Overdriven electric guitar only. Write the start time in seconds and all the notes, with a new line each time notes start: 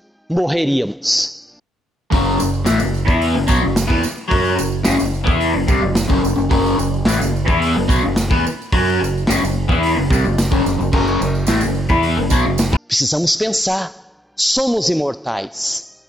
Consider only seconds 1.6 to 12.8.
2.11 F#2 C#3 F#3
2.38 F#2 C#3
2.65 A2 E3
2.79 F#2 C#3
3.06 E3 B3 E4
3.34 F#2 C#3
3.47 B2 F#3
3.61 F#2 C#3
3.87 E3 B3
4.02 muted overdriven electric guitar stroke
4.28 F#3 C#4 F#4
4.56 F#2 C#3
4.83 F#2 C#3
4.97 F#2 C#3
5.24 E3 B3 E4
5.53 F#2 C#3
5.67 C3 G3
5.81 F#2 C#3
6.08 F#2 C#3
6.22 F#2 C#3
6.36 F#2 C#3
6.50 F#2 C#3 F#3
6.76 F#2 C#3
7.06 A2 E3
7.19 F#2 C#3
7.46 E3 B3 E4
7.75 F#2 C#3
7.88 B2 F#3
8.03 F#2 C#3
8.30 E3 B3
8.45 muted overdriven electric guitar stroke
8.73 F#3 C#4 F#4
9.00 F#2 C#3
9.28 F#2 C#3
9.41 F#2 C#3
9.68 E3 B3 E4
9.95 F#2 C#3
10.10 C3 G3
10.24 F#2 C#3
10.51 F#2 C#3
10.65 F#2 C#3
10.79 F#2 C#3
10.92 F#2 C#3 F#3
11.20 F#2 C#3
11.47 A2 E3
11.61 F#2 C#3
11.89 E3 B3 E4
12.17 F#2 C#3
12.30 B2 F#3
12.45 F#2 C#3
12.72 E3 B3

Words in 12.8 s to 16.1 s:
Precisamos pensar. Somos imortais.